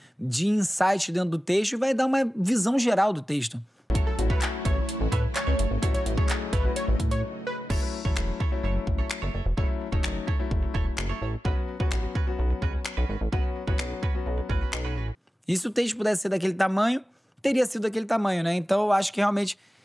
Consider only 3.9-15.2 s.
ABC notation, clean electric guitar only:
X:1
M:4/4
L:1/16
Q:1/4=128
K:F#dor
V:1 name="Clean electric guitar"
[EAc] z2 [EAc] z2 [EAc] z3 [EAc] z2 [EAc] [EAc] z | [EAc] z2 [EAc] z2 [EAc] z8 z | [EAc] z2 [EAc] z2 [EAc] z [EAc] z2 [EAc] z [EAc] [EAc] z | [EAc] z2 [EAc] z2 [EAc] z3 [EAc] z2 [EAc] [EAc] z |
[CFB] z2 [CFB] z2 [CFB] z3 [CFB] z2 [CFB] [CFB] z | [CFB] z2 [CFB] z2 [CFB] z3 [CFB] [CFB] z [CFB] [CFB] z |]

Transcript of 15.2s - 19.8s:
E se o texto pudesse ser daquele tamanho, teria sido daquele tamanho, né? Então eu acho que realmente